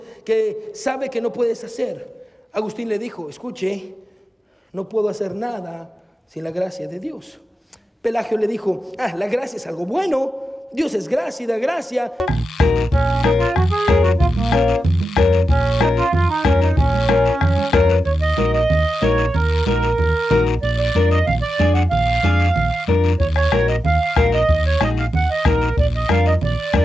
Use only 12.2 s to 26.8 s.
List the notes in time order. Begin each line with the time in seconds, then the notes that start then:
12.28 A#1, bombo rim, high conga, low conga, long guiro
12.60 A#1 D#4 F#4 A#4, bombo low, bombo rim, high conga, low conga, short guiro
12.76 short guiro
12.92 A#1 C#4, bombo low, long guiro
13.24 C#4 D#4 F4 A#4, bombo rim, high conga, short guiro
13.39 F4, short guiro
13.56 F2 F#4, bombo rim, high conga, low conga, long guiro
13.71 G#4
13.88 F2 C#4 F4 A#4, bombo low, bombo rim, high conga, short guiro
14.03 F#4, short guiro
14.19 A#1 F4, bombo low, high conga, low conga, long guiro
14.36 A#3, high conga
14.52 C#4 F4 A#4, bombo rim, high conga, short guiro
14.68 short guiro
14.84 F2, high conga, low conga, long guiro
15.01 high conga
15.16 F2 C#4 F4 A#4, bombo low, bombo rim, high conga, short guiro
15.32 short guiro
15.48 A#1 C#4, bombo low, high conga, long guiro
15.80 C#4 D#4 F4 A#4, bombo rim, high conga, short guiro
15.97 F4, short guiro
16.12 F2 F4, high conga, low conga, long guiro
16.29 D#4
16.44 F2 C#4 F4 A#4, bombo low, bombo rim, high conga, short guiro
16.61 D#4, short guiro
16.77 A#1 C#4, bombo low, high conga, low conga, long guiro
16.93 high conga
17.09 C#4 F4 A#4, bombo rim, high conga, short guiro
17.25 short guiro
17.41 F2, bombo rim, high conga, low conga, long guiro
17.57 high conga
17.73 F2 C#4 F4 A#4, bombo low, bombo rim, high conga, short guiro
17.89 B4, short guiro
18.05 D#2 C#5, high conga, long guiro
18.21 D#5
18.37 A#1 D#4 F#4 A#4, high conga, short guiro
18.54 D#5, short guiro
18.70 D#2, high conga, low conga, long guiro
19.01 A#1 D#4 F#4 A#4 C#5, high conga, short guiro
19.18 short guiro
19.34 D#2 A#4, high conga, low conga, long guiro
19.66 A#1 D#4 F#4 A#4, high conga, short guiro
19.82 short guiro
19.98 D#2, high conga, low conga, long guiro
20.30 A#1 D#4 F#4 A#4, high conga, low conga, short guiro
20.47 short guiro
20.62 A#1 D5, high conga, long guiro
20.78 D5
20.95 F2 D4 F4 A#4, high conga, short guiro
21.10 D#5, short guiro
21.26 A#1 F5, high conga, low conga, long guiro
21.42 D5
21.59 F2 D4 F4 G#4, high conga, short guiro
21.74 F#5, short guiro
21.90 A#1 F5, high conga, low conga, long guiro
22.23 F2 D4 F4 G#4, high conga, short guiro
22.40 short guiro
22.55 A#1, high conga, low conga, long guiro
22.87 F2 D4 F4 A#4, high conga, short guiro
23.04 short guiro
23.20 D#2 C#5, bombo low, high conga, long guiro
23.36 C#5, bombo rim
23.52 A#1 D#4 F#4 A#4, bombo rim, high conga, short guiro
23.68 D#5, short guiro
23.84 D#2 F5, high conga, low conga, long guiro
24.16 A#1 D#4 F#4 A#4, bombo low, bombo rim, high conga, short guiro
24.32 D#5, short guiro
24.49 D#2, bombo low, high conga, long guiro
24.67 C#5
24.81 A#1 D#4 F#4 G#4 D#5, bombo rim, high conga, short guiro
24.97 F5, short guiro
25.13 D#2 F#5, high conga, low conga, long guiro
25.31 D#5
25.45 A#1 D#4 F#4 A#4, bombo low, bombo rim, high conga, low conga, short guiro
25.62 short guiro
25.77 A#1 D5, bombo low, high conga, long guiro
25.96 D#5
26.09 F2 D4 F4 A#4 F5, bombo rim, high conga, short guiro
26.26 D#5, short guiro
26.41 A#1 D5, high conga, low conga, long guiro
26.73 F2 D4 F4 A#4 D5, bombo low, bombo rim, high conga, short guiro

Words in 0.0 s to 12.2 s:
que sabe que no puedes hacer. Agustín le dijo, escuche, no puedo hacer nada sin la gracia de Dios. Pelagio le dijo, ah, la gracia es algo bueno, Dios es gracia y da gracia,